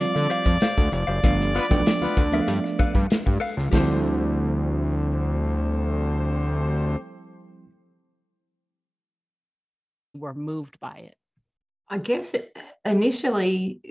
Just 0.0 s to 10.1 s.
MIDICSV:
0, 0, Header, 1, 8, 480
1, 0, Start_track
1, 0, Tempo, 619835
1, 959, Time_signature, 4, 2, 24, 8
1, 7855, End_track
2, 0, Start_track
2, 0, Title_t, "Harmonica"
2, 0, Program_c, 0, 22
2, 0, Note_on_c, 0, 74, 102
2, 719, Note_off_c, 0, 74, 0
2, 726, Note_on_c, 0, 74, 96
2, 2372, Note_off_c, 0, 74, 0
2, 7855, End_track
3, 0, Start_track
3, 0, Title_t, "Clean electric guitar"
3, 0, Program_c, 1, 27
3, 229, Note_on_c, 1, 67, 83
3, 234, Note_on_c, 1, 72, 84
3, 241, Note_on_c, 1, 77, 90
3, 342, Note_off_c, 1, 67, 0
3, 344, Note_off_c, 1, 72, 0
3, 348, Note_off_c, 1, 77, 0
3, 480, Note_on_c, 1, 67, 78
3, 480, Note_on_c, 1, 72, 90
3, 488, Note_on_c, 1, 77, 94
3, 588, Note_off_c, 1, 67, 0
3, 588, Note_off_c, 1, 72, 0
3, 592, Note_off_c, 1, 77, 0
3, 829, Note_on_c, 1, 77, 60
3, 834, Note_on_c, 1, 72, 63
3, 839, Note_on_c, 1, 67, 50
3, 919, Note_off_c, 1, 77, 0
3, 921, Note_off_c, 1, 72, 0
3, 924, Note_off_c, 1, 67, 0
3, 958, Note_on_c, 1, 69, 82
3, 961, Note_on_c, 1, 71, 89
3, 963, Note_on_c, 1, 77, 99
3, 1066, Note_off_c, 1, 77, 0
3, 1067, Note_off_c, 1, 69, 0
3, 1068, Note_off_c, 1, 71, 0
3, 1326, Note_on_c, 1, 71, 58
3, 1326, Note_on_c, 1, 79, 70
3, 1331, Note_on_c, 1, 69, 57
3, 1407, Note_off_c, 1, 71, 0
3, 1407, Note_off_c, 1, 79, 0
3, 1410, Note_off_c, 1, 69, 0
3, 1808, Note_on_c, 1, 77, 71
3, 1812, Note_on_c, 1, 71, 74
3, 1817, Note_on_c, 1, 69, 69
3, 1959, Note_off_c, 1, 77, 0
3, 1961, Note_off_c, 1, 71, 0
3, 1963, Note_off_c, 1, 69, 0
3, 2161, Note_on_c, 1, 69, 91
3, 2165, Note_on_c, 1, 71, 93
3, 2170, Note_on_c, 1, 77, 79
3, 2269, Note_off_c, 1, 69, 0
3, 2269, Note_off_c, 1, 77, 0
3, 2270, Note_off_c, 1, 71, 0
3, 2633, Note_on_c, 1, 69, 91
3, 2637, Note_on_c, 1, 71, 87
3, 2643, Note_on_c, 1, 77, 107
3, 2745, Note_off_c, 1, 69, 0
3, 2747, Note_off_c, 1, 71, 0
3, 2750, Note_off_c, 1, 77, 0
3, 2877, Note_on_c, 1, 67, 79
3, 2904, Note_on_c, 1, 72, 88
3, 5960, Note_off_c, 1, 67, 0
3, 5974, Note_off_c, 1, 72, 0
3, 7855, End_track
4, 0, Start_track
4, 0, Title_t, "Horn section"
4, 0, Program_c, 2, 61
4, 1200, Note_on_c, 2, 62, 99
4, 1202, Note_on_c, 2, 65, 102
4, 1205, Note_on_c, 2, 59, 101
4, 1205, Note_on_c, 2, 71, 110
4, 1276, Note_off_c, 2, 62, 0
4, 1278, Note_off_c, 2, 65, 0
4, 1280, Note_off_c, 2, 59, 0
4, 1280, Note_off_c, 2, 71, 0
4, 1567, Note_on_c, 2, 59, 95
4, 1567, Note_on_c, 2, 65, 104
4, 1567, Note_on_c, 2, 71, 103
4, 1573, Note_on_c, 2, 62, 96
4, 1717, Note_off_c, 2, 59, 0
4, 1717, Note_off_c, 2, 71, 0
4, 1718, Note_off_c, 2, 65, 0
4, 1722, Note_off_c, 2, 62, 0
4, 2888, Note_on_c, 2, 57, 90
4, 2889, Note_on_c, 2, 67, 87
4, 2892, Note_on_c, 2, 60, 86
4, 2892, Note_on_c, 2, 72, 94
4, 5393, Note_off_c, 2, 57, 0
4, 5393, Note_off_c, 2, 67, 0
4, 5395, Note_off_c, 2, 60, 0
4, 5395, Note_off_c, 2, 72, 0
4, 7855, End_track
5, 0, Start_track
5, 0, Title_t, "Reed electric piano"
5, 0, Program_c, 3, 4
5, 0, Note_on_c, 3, 53, 82
5, 0, Note_on_c, 3, 55, 70
5, 0, Note_on_c, 3, 60, 71
5, 0, Note_on_c, 3, 65, 92
5, 425, Note_off_c, 3, 53, 0
5, 427, Note_off_c, 3, 55, 0
5, 429, Note_off_c, 3, 60, 0
5, 431, Note_off_c, 3, 65, 0
5, 952, Note_on_c, 3, 53, 84
5, 955, Note_on_c, 3, 57, 73
5, 960, Note_on_c, 3, 59, 72
5, 965, Note_on_c, 3, 62, 82
5, 1162, Note_off_c, 3, 53, 0
5, 1163, Note_off_c, 3, 57, 0
5, 1166, Note_off_c, 3, 59, 0
5, 1169, Note_off_c, 3, 62, 0
5, 1309, Note_on_c, 3, 53, 96
5, 1316, Note_on_c, 3, 57, 82
5, 1319, Note_on_c, 3, 59, 74
5, 1325, Note_on_c, 3, 62, 104
5, 1590, Note_off_c, 3, 53, 0
5, 1593, Note_off_c, 3, 57, 0
5, 1594, Note_off_c, 3, 59, 0
5, 1597, Note_off_c, 3, 62, 0
5, 1792, Note_on_c, 3, 53, 82
5, 1798, Note_on_c, 3, 57, 85
5, 1802, Note_on_c, 3, 59, 87
5, 1806, Note_on_c, 3, 62, 105
5, 2347, Note_off_c, 3, 53, 0
5, 2349, Note_off_c, 3, 57, 0
5, 2352, Note_off_c, 3, 59, 0
5, 2353, Note_off_c, 3, 62, 0
5, 2854, Note_on_c, 3, 53, 78
5, 2871, Note_on_c, 3, 55, 82
5, 2891, Note_on_c, 3, 60, 80
5, 2907, Note_on_c, 3, 64, 91
5, 5918, Note_off_c, 3, 53, 0
5, 5926, Note_off_c, 3, 55, 0
5, 5936, Note_off_c, 3, 60, 0
5, 5944, Note_off_c, 3, 64, 0
5, 7855, End_track
6, 0, Start_track
6, 0, Title_t, "Analog synth bass"
6, 0, Program_c, 4, 38
6, 123, Note_on_c, 4, 50, 102
6, 213, Note_off_c, 4, 50, 0
6, 354, Note_on_c, 4, 41, 78
6, 448, Note_off_c, 4, 41, 0
6, 600, Note_on_c, 4, 38, 85
6, 692, Note_off_c, 4, 38, 0
6, 715, Note_on_c, 4, 29, 104
6, 809, Note_off_c, 4, 29, 0
6, 839, Note_on_c, 4, 30, 88
6, 931, Note_off_c, 4, 30, 0
6, 957, Note_on_c, 4, 31, 110
6, 1234, Note_off_c, 4, 31, 0
6, 1323, Note_on_c, 4, 35, 102
6, 1414, Note_off_c, 4, 35, 0
6, 1555, Note_on_c, 4, 38, 51
6, 1604, Note_off_c, 4, 38, 0
6, 1683, Note_on_c, 4, 38, 91
6, 1865, Note_off_c, 4, 38, 0
6, 1918, Note_on_c, 4, 43, 101
6, 2011, Note_off_c, 4, 43, 0
6, 2163, Note_on_c, 4, 43, 48
6, 2210, Note_off_c, 4, 43, 0
6, 2286, Note_on_c, 4, 43, 107
6, 2376, Note_off_c, 4, 43, 0
6, 2533, Note_on_c, 4, 43, 88
6, 2620, Note_off_c, 4, 43, 0
6, 2766, Note_on_c, 4, 37, 78
6, 2856, Note_off_c, 4, 37, 0
6, 2885, Note_on_c, 4, 38, 107
6, 5391, Note_off_c, 4, 38, 0
6, 7855, End_track
7, 0, Start_track
7, 0, Title_t, "Muted clean electric guitar strokes"
7, 114, Note_on_c, 9, 29, 49
7, 191, Note_off_c, 9, 29, 0
7, 358, Note_on_c, 9, 29, 45
7, 436, Note_off_c, 9, 29, 0
7, 713, Note_on_c, 9, 29, 53
7, 791, Note_off_c, 9, 29, 0
7, 1075, Note_on_c, 9, 29, 45
7, 1153, Note_off_c, 9, 29, 0
7, 1205, Note_on_c, 9, 29, 51
7, 1282, Note_off_c, 9, 29, 0
7, 1444, Note_on_c, 9, 29, 45
7, 1522, Note_off_c, 9, 29, 0
7, 1566, Note_on_c, 9, 29, 41
7, 1643, Note_off_c, 9, 29, 0
7, 2045, Note_on_c, 9, 29, 50
7, 2123, Note_off_c, 9, 29, 0
7, 2279, Note_on_c, 9, 29, 46
7, 2356, Note_off_c, 9, 29, 0
7, 2526, Note_on_c, 9, 29, 43
7, 2603, Note_off_c, 9, 29, 0
7, 2769, Note_on_c, 9, 29, 44
7, 2847, Note_off_c, 9, 29, 0
7, 7855, End_track
8, 0, Start_track
8, 0, Title_t, "Drums"
8, 0, Note_on_c, 9, 42, 99
8, 74, Note_off_c, 9, 42, 0
8, 119, Note_on_c, 9, 38, 39
8, 196, Note_off_c, 9, 38, 0
8, 235, Note_on_c, 9, 42, 84
8, 312, Note_off_c, 9, 42, 0
8, 345, Note_on_c, 9, 42, 52
8, 355, Note_on_c, 9, 36, 86
8, 358, Note_on_c, 9, 38, 35
8, 423, Note_off_c, 9, 42, 0
8, 432, Note_off_c, 9, 36, 0
8, 435, Note_off_c, 9, 38, 0
8, 468, Note_on_c, 9, 42, 86
8, 479, Note_on_c, 9, 38, 127
8, 546, Note_off_c, 9, 42, 0
8, 557, Note_off_c, 9, 38, 0
8, 602, Note_on_c, 9, 36, 90
8, 604, Note_on_c, 9, 38, 37
8, 679, Note_off_c, 9, 36, 0
8, 681, Note_off_c, 9, 38, 0
8, 715, Note_on_c, 9, 42, 57
8, 792, Note_off_c, 9, 42, 0
8, 958, Note_on_c, 9, 42, 94
8, 959, Note_on_c, 9, 36, 120
8, 1036, Note_off_c, 9, 36, 0
8, 1036, Note_off_c, 9, 42, 0
8, 1089, Note_on_c, 9, 38, 35
8, 1166, Note_off_c, 9, 38, 0
8, 1209, Note_on_c, 9, 42, 72
8, 1286, Note_off_c, 9, 42, 0
8, 1324, Note_on_c, 9, 36, 107
8, 1327, Note_on_c, 9, 38, 33
8, 1402, Note_off_c, 9, 36, 0
8, 1404, Note_off_c, 9, 38, 0
8, 1442, Note_on_c, 9, 42, 92
8, 1449, Note_on_c, 9, 38, 110
8, 1519, Note_off_c, 9, 42, 0
8, 1527, Note_off_c, 9, 38, 0
8, 1681, Note_on_c, 9, 36, 90
8, 1683, Note_on_c, 9, 42, 75
8, 1758, Note_off_c, 9, 36, 0
8, 1760, Note_off_c, 9, 42, 0
8, 1798, Note_on_c, 9, 42, 61
8, 1875, Note_off_c, 9, 42, 0
8, 1919, Note_on_c, 9, 42, 103
8, 1997, Note_off_c, 9, 42, 0
8, 2050, Note_on_c, 9, 38, 37
8, 2127, Note_off_c, 9, 38, 0
8, 2164, Note_on_c, 9, 36, 88
8, 2168, Note_on_c, 9, 42, 66
8, 2242, Note_off_c, 9, 36, 0
8, 2246, Note_off_c, 9, 42, 0
8, 2283, Note_on_c, 9, 36, 88
8, 2361, Note_off_c, 9, 36, 0
8, 2403, Note_on_c, 9, 42, 92
8, 2414, Note_on_c, 9, 38, 117
8, 2481, Note_off_c, 9, 42, 0
8, 2492, Note_off_c, 9, 38, 0
8, 2530, Note_on_c, 9, 36, 83
8, 2608, Note_off_c, 9, 36, 0
8, 2649, Note_on_c, 9, 46, 64
8, 2727, Note_off_c, 9, 46, 0
8, 2778, Note_on_c, 9, 38, 31
8, 2855, Note_off_c, 9, 38, 0
8, 2886, Note_on_c, 9, 36, 93
8, 2891, Note_on_c, 9, 55, 78
8, 2898, Note_on_c, 9, 38, 93
8, 2963, Note_off_c, 9, 36, 0
8, 2968, Note_off_c, 9, 55, 0
8, 2975, Note_off_c, 9, 38, 0
8, 7855, End_track
0, 0, End_of_file